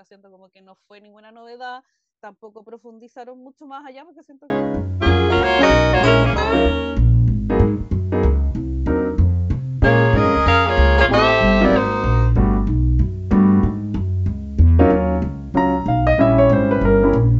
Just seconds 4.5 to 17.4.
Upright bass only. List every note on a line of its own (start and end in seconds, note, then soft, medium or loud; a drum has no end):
4.50 4.72 C#3 medium
4.74 5.05 F#2 medium
5.06 5.36 F2 medium
5.37 5.68 C#2 medium
5.69 6.00 B1 medium
6.01 6.32 A#1 medium
6.33 6.64 C#2 medium
6.65 6.96 D#2 medium
6.96 7.27 A#1 medium
7.28 7.59 G#1 medium
7.59 7.78 G#2 loud
7.80 muted upright bass stroke soft
7.91 8.22 F#2 medium
8.23 8.54 C#2 medium
8.55 8.85 C2 medium
8.86 9.17 D#2 medium
9.18 9.49 F2 medium
9.50 9.81 C3 medium
9.82 10.12 A#2 medium
10.13 10.24 G#2 medium
10.24 10.35 F2 medium
10.36 10.45 C#2 medium
10.46 10.77 F2 medium
10.77 11.08 C#2 medium
11.08 11.40 A1 medium
11.41 11.71 G1 medium
11.71 12.03 G#1 medium
12.04 12.35 A#1 medium
12.35 12.66 G1 medium
12.67 12.99 B1 medium
12.99 13.31 F#2 medium
13.31 13.62 G2 loud
13.63 13.94 G#2 medium
13.94 14.25 F#2 loud
14.26 14.57 C#2 medium
14.58 14.90 E2 medium
14.90 15.21 D#2 medium
15.22 15.53 C#2 medium
15.54 15.85 C#2 medium
15.86 16.17 B1 medium
16.18 16.49 A#1 medium
16.49 16.81 G#1 medium
16.81 17.12 G1 medium
17.13 17.40 A#1 medium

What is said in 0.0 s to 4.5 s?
siento como que no fue ninguna novedad, tampoco profundizaron mucho más allá porque siento